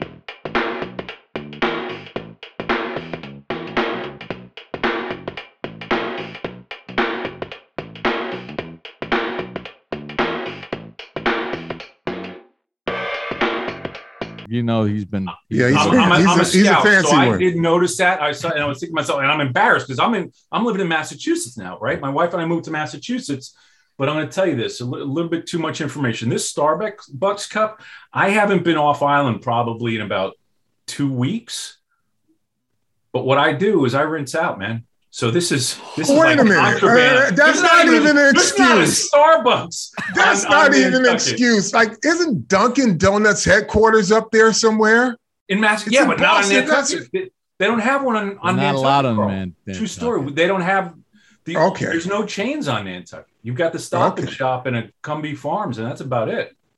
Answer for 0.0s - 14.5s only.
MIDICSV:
0, 0, Header, 1, 4, 480
1, 0, Start_track
1, 0, Key_signature, 2, "minor"
1, 0, Tempo, 535714
1, 15, Time_signature, 4, 2, 24, 8
1, 12953, End_track
2, 0, Start_track
2, 0, Title_t, "Fingered electric bass"
2, 0, Program_c, 0, 33
2, 15, Note_on_c, 0, 28, 107
2, 141, Note_off_c, 0, 28, 0
2, 407, Note_on_c, 0, 33, 88
2, 481, Note_off_c, 0, 33, 0
2, 737, Note_on_c, 0, 35, 91
2, 936, Note_off_c, 0, 35, 0
2, 1217, Note_on_c, 0, 38, 84
2, 1416, Note_off_c, 0, 38, 0
2, 1457, Note_on_c, 0, 40, 96
2, 1583, Note_off_c, 0, 40, 0
2, 1697, Note_on_c, 0, 31, 89
2, 1822, Note_off_c, 0, 31, 0
2, 1938, Note_on_c, 0, 33, 100
2, 2063, Note_off_c, 0, 33, 0
2, 2329, Note_on_c, 0, 33, 85
2, 2402, Note_off_c, 0, 33, 0
2, 2657, Note_on_c, 0, 40, 95
2, 2856, Note_off_c, 0, 40, 0
2, 2896, Note_on_c, 0, 37, 90
2, 3022, Note_off_c, 0, 37, 0
2, 3139, Note_on_c, 0, 40, 80
2, 3264, Note_off_c, 0, 40, 0
2, 3289, Note_on_c, 0, 33, 83
2, 3362, Note_off_c, 0, 33, 0
2, 3529, Note_on_c, 0, 35, 94
2, 3602, Note_off_c, 0, 35, 0
2, 3616, Note_on_c, 0, 37, 99
2, 3742, Note_off_c, 0, 37, 0
2, 3766, Note_on_c, 0, 33, 75
2, 3841, Note_off_c, 0, 33, 0
2, 3856, Note_on_c, 0, 35, 98
2, 3982, Note_off_c, 0, 35, 0
2, 4247, Note_on_c, 0, 28, 85
2, 4321, Note_off_c, 0, 28, 0
2, 4577, Note_on_c, 0, 30, 97
2, 4776, Note_off_c, 0, 30, 0
2, 5057, Note_on_c, 0, 33, 76
2, 5257, Note_off_c, 0, 33, 0
2, 5298, Note_on_c, 0, 35, 104
2, 5423, Note_off_c, 0, 35, 0
2, 5538, Note_on_c, 0, 33, 100
2, 5663, Note_off_c, 0, 33, 0
2, 5776, Note_on_c, 0, 35, 94
2, 5902, Note_off_c, 0, 35, 0
2, 6170, Note_on_c, 0, 35, 84
2, 6243, Note_off_c, 0, 35, 0
2, 6496, Note_on_c, 0, 30, 95
2, 6696, Note_off_c, 0, 30, 0
2, 6975, Note_on_c, 0, 33, 90
2, 7175, Note_off_c, 0, 33, 0
2, 7458, Note_on_c, 0, 35, 92
2, 7583, Note_off_c, 0, 35, 0
2, 7607, Note_on_c, 0, 38, 83
2, 7681, Note_off_c, 0, 38, 0
2, 7695, Note_on_c, 0, 40, 95
2, 7821, Note_off_c, 0, 40, 0
2, 8085, Note_on_c, 0, 33, 83
2, 8160, Note_off_c, 0, 33, 0
2, 8414, Note_on_c, 0, 35, 96
2, 8615, Note_off_c, 0, 35, 0
2, 8895, Note_on_c, 0, 38, 82
2, 9095, Note_off_c, 0, 38, 0
2, 9134, Note_on_c, 0, 40, 104
2, 9261, Note_off_c, 0, 40, 0
2, 9375, Note_on_c, 0, 31, 97
2, 9501, Note_off_c, 0, 31, 0
2, 9614, Note_on_c, 0, 33, 108
2, 9741, Note_off_c, 0, 33, 0
2, 10005, Note_on_c, 0, 33, 92
2, 10080, Note_off_c, 0, 33, 0
2, 10336, Note_on_c, 0, 40, 86
2, 10536, Note_off_c, 0, 40, 0
2, 10817, Note_on_c, 0, 42, 90
2, 11016, Note_off_c, 0, 42, 0
2, 11538, Note_on_c, 0, 35, 109
2, 11663, Note_off_c, 0, 35, 0
2, 11930, Note_on_c, 0, 28, 86
2, 12002, Note_off_c, 0, 28, 0
2, 12258, Note_on_c, 0, 30, 96
2, 12457, Note_off_c, 0, 30, 0
2, 12738, Note_on_c, 0, 33, 82
2, 12937, Note_off_c, 0, 33, 0
2, 12953, End_track
3, 0, Start_track
3, 0, Title_t, "Muted fingered electric bass strokes"
3, 648, Note_on_c, 9, 29, 48
3, 737, Note_off_c, 9, 29, 0
3, 2568, Note_on_c, 9, 29, 45
3, 2658, Note_off_c, 9, 29, 0
3, 4490, Note_on_c, 9, 29, 46
3, 4579, Note_off_c, 9, 29, 0
3, 6411, Note_on_c, 9, 29, 44
3, 6501, Note_off_c, 9, 29, 0
3, 8328, Note_on_c, 9, 29, 47
3, 8417, Note_off_c, 9, 29, 0
3, 10249, Note_on_c, 9, 29, 45
3, 10339, Note_off_c, 9, 29, 0
3, 12171, Note_on_c, 9, 29, 52
3, 12260, Note_off_c, 9, 29, 0
3, 12953, End_track
4, 0, Start_track
4, 0, Title_t, "Drums"
4, 14, Note_on_c, 9, 42, 77
4, 15, Note_on_c, 9, 36, 124
4, 103, Note_off_c, 9, 42, 0
4, 104, Note_off_c, 9, 36, 0
4, 253, Note_on_c, 9, 42, 76
4, 343, Note_off_c, 9, 42, 0
4, 406, Note_on_c, 9, 36, 81
4, 409, Note_on_c, 9, 42, 51
4, 494, Note_on_c, 9, 38, 100
4, 495, Note_off_c, 9, 36, 0
4, 495, Note_off_c, 9, 42, 0
4, 495, Note_on_c, 9, 42, 75
4, 499, Note_on_c, 9, 39, 90
4, 583, Note_off_c, 9, 38, 0
4, 585, Note_off_c, 9, 42, 0
4, 589, Note_off_c, 9, 39, 0
4, 735, Note_on_c, 9, 36, 104
4, 737, Note_on_c, 9, 42, 68
4, 824, Note_off_c, 9, 36, 0
4, 827, Note_off_c, 9, 42, 0
4, 885, Note_on_c, 9, 42, 48
4, 887, Note_on_c, 9, 36, 94
4, 973, Note_off_c, 9, 42, 0
4, 973, Note_on_c, 9, 42, 95
4, 977, Note_off_c, 9, 36, 0
4, 1062, Note_off_c, 9, 42, 0
4, 1215, Note_on_c, 9, 36, 85
4, 1215, Note_on_c, 9, 42, 66
4, 1305, Note_off_c, 9, 36, 0
4, 1305, Note_off_c, 9, 42, 0
4, 1369, Note_on_c, 9, 42, 55
4, 1456, Note_off_c, 9, 42, 0
4, 1456, Note_on_c, 9, 38, 121
4, 1456, Note_on_c, 9, 42, 67
4, 1461, Note_on_c, 9, 39, 92
4, 1545, Note_off_c, 9, 42, 0
4, 1546, Note_off_c, 9, 38, 0
4, 1551, Note_off_c, 9, 39, 0
4, 1697, Note_on_c, 9, 46, 66
4, 1786, Note_off_c, 9, 46, 0
4, 1850, Note_on_c, 9, 42, 52
4, 1936, Note_on_c, 9, 36, 127
4, 1938, Note_off_c, 9, 42, 0
4, 1938, Note_on_c, 9, 42, 86
4, 2026, Note_off_c, 9, 36, 0
4, 2027, Note_off_c, 9, 42, 0
4, 2175, Note_on_c, 9, 42, 74
4, 2265, Note_off_c, 9, 42, 0
4, 2327, Note_on_c, 9, 36, 89
4, 2330, Note_on_c, 9, 42, 53
4, 2416, Note_off_c, 9, 36, 0
4, 2416, Note_on_c, 9, 38, 101
4, 2417, Note_off_c, 9, 42, 0
4, 2417, Note_on_c, 9, 42, 75
4, 2421, Note_on_c, 9, 39, 84
4, 2505, Note_off_c, 9, 38, 0
4, 2507, Note_off_c, 9, 42, 0
4, 2511, Note_off_c, 9, 39, 0
4, 2656, Note_on_c, 9, 36, 95
4, 2658, Note_on_c, 9, 46, 66
4, 2746, Note_off_c, 9, 36, 0
4, 2748, Note_off_c, 9, 46, 0
4, 2807, Note_on_c, 9, 42, 46
4, 2809, Note_on_c, 9, 36, 91
4, 2896, Note_off_c, 9, 42, 0
4, 2896, Note_on_c, 9, 42, 92
4, 2899, Note_off_c, 9, 36, 0
4, 2986, Note_off_c, 9, 42, 0
4, 3137, Note_on_c, 9, 36, 89
4, 3139, Note_on_c, 9, 38, 59
4, 3139, Note_on_c, 9, 42, 69
4, 3227, Note_off_c, 9, 36, 0
4, 3228, Note_off_c, 9, 42, 0
4, 3229, Note_off_c, 9, 38, 0
4, 3290, Note_on_c, 9, 42, 55
4, 3378, Note_off_c, 9, 42, 0
4, 3378, Note_on_c, 9, 38, 120
4, 3378, Note_on_c, 9, 42, 70
4, 3384, Note_on_c, 9, 39, 95
4, 3468, Note_off_c, 9, 38, 0
4, 3468, Note_off_c, 9, 42, 0
4, 3473, Note_off_c, 9, 39, 0
4, 3616, Note_on_c, 9, 42, 65
4, 3706, Note_off_c, 9, 42, 0
4, 3768, Note_on_c, 9, 42, 53
4, 3856, Note_on_c, 9, 36, 127
4, 3857, Note_off_c, 9, 42, 0
4, 3857, Note_on_c, 9, 42, 84
4, 3945, Note_off_c, 9, 36, 0
4, 3947, Note_off_c, 9, 42, 0
4, 4096, Note_on_c, 9, 42, 75
4, 4185, Note_off_c, 9, 42, 0
4, 4246, Note_on_c, 9, 36, 94
4, 4249, Note_on_c, 9, 42, 51
4, 4334, Note_on_c, 9, 38, 102
4, 4336, Note_off_c, 9, 36, 0
4, 4336, Note_off_c, 9, 42, 0
4, 4336, Note_on_c, 9, 42, 67
4, 4339, Note_on_c, 9, 39, 81
4, 4424, Note_off_c, 9, 38, 0
4, 4425, Note_off_c, 9, 42, 0
4, 4429, Note_off_c, 9, 39, 0
4, 4575, Note_on_c, 9, 36, 97
4, 4576, Note_on_c, 9, 42, 67
4, 4665, Note_off_c, 9, 36, 0
4, 4666, Note_off_c, 9, 42, 0
4, 4728, Note_on_c, 9, 42, 47
4, 4729, Note_on_c, 9, 36, 93
4, 4815, Note_off_c, 9, 42, 0
4, 4815, Note_on_c, 9, 42, 84
4, 4818, Note_off_c, 9, 36, 0
4, 4904, Note_off_c, 9, 42, 0
4, 5055, Note_on_c, 9, 36, 86
4, 5056, Note_on_c, 9, 42, 64
4, 5145, Note_off_c, 9, 36, 0
4, 5145, Note_off_c, 9, 42, 0
4, 5209, Note_on_c, 9, 42, 60
4, 5297, Note_off_c, 9, 42, 0
4, 5297, Note_on_c, 9, 38, 123
4, 5297, Note_on_c, 9, 42, 72
4, 5302, Note_on_c, 9, 39, 94
4, 5386, Note_off_c, 9, 38, 0
4, 5386, Note_off_c, 9, 42, 0
4, 5392, Note_off_c, 9, 39, 0
4, 5533, Note_on_c, 9, 46, 64
4, 5622, Note_off_c, 9, 46, 0
4, 5686, Note_on_c, 9, 42, 55
4, 5775, Note_off_c, 9, 42, 0
4, 5775, Note_on_c, 9, 36, 126
4, 5775, Note_on_c, 9, 42, 90
4, 5864, Note_off_c, 9, 36, 0
4, 5864, Note_off_c, 9, 42, 0
4, 6012, Note_on_c, 9, 42, 76
4, 6102, Note_off_c, 9, 42, 0
4, 6170, Note_on_c, 9, 42, 51
4, 6255, Note_on_c, 9, 38, 115
4, 6257, Note_off_c, 9, 42, 0
4, 6257, Note_on_c, 9, 42, 73
4, 6260, Note_on_c, 9, 39, 90
4, 6345, Note_off_c, 9, 38, 0
4, 6346, Note_off_c, 9, 42, 0
4, 6350, Note_off_c, 9, 39, 0
4, 6495, Note_on_c, 9, 36, 100
4, 6497, Note_on_c, 9, 42, 69
4, 6585, Note_off_c, 9, 36, 0
4, 6586, Note_off_c, 9, 42, 0
4, 6649, Note_on_c, 9, 36, 94
4, 6649, Note_on_c, 9, 42, 49
4, 6734, Note_off_c, 9, 42, 0
4, 6734, Note_on_c, 9, 42, 89
4, 6738, Note_off_c, 9, 36, 0
4, 6823, Note_off_c, 9, 42, 0
4, 6975, Note_on_c, 9, 36, 95
4, 6976, Note_on_c, 9, 42, 68
4, 7064, Note_off_c, 9, 36, 0
4, 7065, Note_off_c, 9, 42, 0
4, 7127, Note_on_c, 9, 42, 56
4, 7214, Note_off_c, 9, 42, 0
4, 7214, Note_on_c, 9, 38, 120
4, 7214, Note_on_c, 9, 42, 69
4, 7219, Note_on_c, 9, 39, 100
4, 7303, Note_off_c, 9, 38, 0
4, 7303, Note_off_c, 9, 42, 0
4, 7309, Note_off_c, 9, 39, 0
4, 7452, Note_on_c, 9, 46, 65
4, 7541, Note_off_c, 9, 46, 0
4, 7605, Note_on_c, 9, 42, 51
4, 7693, Note_off_c, 9, 42, 0
4, 7693, Note_on_c, 9, 42, 81
4, 7694, Note_on_c, 9, 36, 127
4, 7783, Note_off_c, 9, 36, 0
4, 7783, Note_off_c, 9, 42, 0
4, 7930, Note_on_c, 9, 42, 74
4, 8020, Note_off_c, 9, 42, 0
4, 8084, Note_on_c, 9, 36, 87
4, 8087, Note_on_c, 9, 42, 53
4, 8172, Note_on_c, 9, 38, 111
4, 8174, Note_off_c, 9, 36, 0
4, 8174, Note_off_c, 9, 42, 0
4, 8174, Note_on_c, 9, 42, 72
4, 8178, Note_on_c, 9, 39, 86
4, 8262, Note_off_c, 9, 38, 0
4, 8263, Note_off_c, 9, 42, 0
4, 8267, Note_off_c, 9, 39, 0
4, 8414, Note_on_c, 9, 36, 100
4, 8416, Note_on_c, 9, 42, 68
4, 8503, Note_off_c, 9, 36, 0
4, 8506, Note_off_c, 9, 42, 0
4, 8565, Note_on_c, 9, 42, 50
4, 8566, Note_on_c, 9, 36, 90
4, 8651, Note_off_c, 9, 42, 0
4, 8651, Note_on_c, 9, 42, 90
4, 8656, Note_off_c, 9, 36, 0
4, 8740, Note_off_c, 9, 42, 0
4, 8893, Note_on_c, 9, 36, 92
4, 8893, Note_on_c, 9, 42, 68
4, 8982, Note_off_c, 9, 42, 0
4, 8983, Note_off_c, 9, 36, 0
4, 9044, Note_on_c, 9, 42, 54
4, 9131, Note_off_c, 9, 42, 0
4, 9131, Note_on_c, 9, 38, 116
4, 9131, Note_on_c, 9, 42, 70
4, 9136, Note_on_c, 9, 39, 94
4, 9220, Note_off_c, 9, 42, 0
4, 9221, Note_off_c, 9, 38, 0
4, 9226, Note_off_c, 9, 39, 0
4, 9371, Note_on_c, 9, 46, 64
4, 9460, Note_off_c, 9, 46, 0
4, 9523, Note_on_c, 9, 42, 54
4, 9610, Note_off_c, 9, 42, 0
4, 9610, Note_on_c, 9, 42, 83
4, 9612, Note_on_c, 9, 36, 127
4, 9700, Note_off_c, 9, 42, 0
4, 9702, Note_off_c, 9, 36, 0
4, 9849, Note_on_c, 9, 54, 70
4, 9850, Note_on_c, 9, 42, 79
4, 9938, Note_off_c, 9, 54, 0
4, 9940, Note_off_c, 9, 42, 0
4, 10004, Note_on_c, 9, 36, 91
4, 10005, Note_on_c, 9, 42, 52
4, 10091, Note_on_c, 9, 38, 113
4, 10092, Note_off_c, 9, 42, 0
4, 10092, Note_on_c, 9, 42, 78
4, 10092, Note_on_c, 9, 54, 81
4, 10094, Note_off_c, 9, 36, 0
4, 10096, Note_on_c, 9, 39, 95
4, 10181, Note_off_c, 9, 38, 0
4, 10181, Note_off_c, 9, 54, 0
4, 10182, Note_off_c, 9, 42, 0
4, 10186, Note_off_c, 9, 39, 0
4, 10332, Note_on_c, 9, 54, 68
4, 10334, Note_on_c, 9, 36, 92
4, 10335, Note_on_c, 9, 46, 65
4, 10422, Note_off_c, 9, 54, 0
4, 10424, Note_off_c, 9, 36, 0
4, 10424, Note_off_c, 9, 46, 0
4, 10485, Note_on_c, 9, 42, 49
4, 10488, Note_on_c, 9, 36, 91
4, 10572, Note_on_c, 9, 54, 68
4, 10573, Note_off_c, 9, 42, 0
4, 10573, Note_on_c, 9, 42, 94
4, 10577, Note_off_c, 9, 36, 0
4, 10662, Note_off_c, 9, 42, 0
4, 10662, Note_off_c, 9, 54, 0
4, 10815, Note_on_c, 9, 42, 67
4, 10816, Note_on_c, 9, 36, 94
4, 10816, Note_on_c, 9, 38, 57
4, 10816, Note_on_c, 9, 54, 66
4, 10905, Note_off_c, 9, 36, 0
4, 10905, Note_off_c, 9, 38, 0
4, 10905, Note_off_c, 9, 42, 0
4, 10905, Note_off_c, 9, 54, 0
4, 10967, Note_on_c, 9, 42, 60
4, 11057, Note_off_c, 9, 42, 0
4, 11535, Note_on_c, 9, 49, 114
4, 11536, Note_on_c, 9, 42, 82
4, 11537, Note_on_c, 9, 36, 123
4, 11625, Note_off_c, 9, 42, 0
4, 11625, Note_off_c, 9, 49, 0
4, 11626, Note_off_c, 9, 36, 0
4, 11774, Note_on_c, 9, 54, 70
4, 11775, Note_on_c, 9, 42, 74
4, 11864, Note_off_c, 9, 54, 0
4, 11865, Note_off_c, 9, 42, 0
4, 11928, Note_on_c, 9, 36, 96
4, 11932, Note_on_c, 9, 42, 55
4, 12017, Note_off_c, 9, 36, 0
4, 12018, Note_on_c, 9, 38, 114
4, 12019, Note_on_c, 9, 54, 87
4, 12020, Note_off_c, 9, 42, 0
4, 12020, Note_on_c, 9, 42, 73
4, 12024, Note_on_c, 9, 39, 97
4, 12108, Note_off_c, 9, 38, 0
4, 12109, Note_off_c, 9, 42, 0
4, 12109, Note_off_c, 9, 54, 0
4, 12113, Note_off_c, 9, 39, 0
4, 12256, Note_on_c, 9, 36, 99
4, 12256, Note_on_c, 9, 54, 73
4, 12259, Note_on_c, 9, 42, 68
4, 12346, Note_off_c, 9, 36, 0
4, 12346, Note_off_c, 9, 54, 0
4, 12348, Note_off_c, 9, 42, 0
4, 12407, Note_on_c, 9, 42, 54
4, 12409, Note_on_c, 9, 36, 89
4, 12495, Note_on_c, 9, 54, 70
4, 12496, Note_off_c, 9, 42, 0
4, 12496, Note_on_c, 9, 42, 91
4, 12499, Note_off_c, 9, 36, 0
4, 12585, Note_off_c, 9, 54, 0
4, 12586, Note_off_c, 9, 42, 0
4, 12736, Note_on_c, 9, 36, 91
4, 12737, Note_on_c, 9, 42, 66
4, 12737, Note_on_c, 9, 54, 69
4, 12826, Note_off_c, 9, 36, 0
4, 12826, Note_off_c, 9, 42, 0
4, 12827, Note_off_c, 9, 54, 0
4, 12888, Note_on_c, 9, 42, 55
4, 12953, Note_off_c, 9, 42, 0
4, 12953, End_track
0, 0, End_of_file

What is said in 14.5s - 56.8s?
You know he's been. Yeah, he's I'm, a- I'm a, he's a- a he's a fancy so I didn't notice that. I saw, and I was thinking to myself, and I'm embarrassed because I'm in. I'm living in Massachusetts now, right? My wife and I moved to Massachusetts, but I'm going to tell you this: a li- a little bit too much information. This Starbucks Bucks Cup, I haven't been off island probably in about two weeks. But what I do is I rinse out, man. So this is this is Wait like a minute. Uh, that's This not even an this is not a excuse. Starbucks. That's on- not on even an excuse. Like, isn't Dunkin' Donuts headquarters up there somewhere? in Massachusetts, Yeah, in but not on Nantucket. They, they don't have one on They're on not Nantucket. allowed on Carl. man. True story. They don't have the Okay. There's no chains on Nantucket. You've got the Stop and Shop and a Cumbie Farms, and that's about it.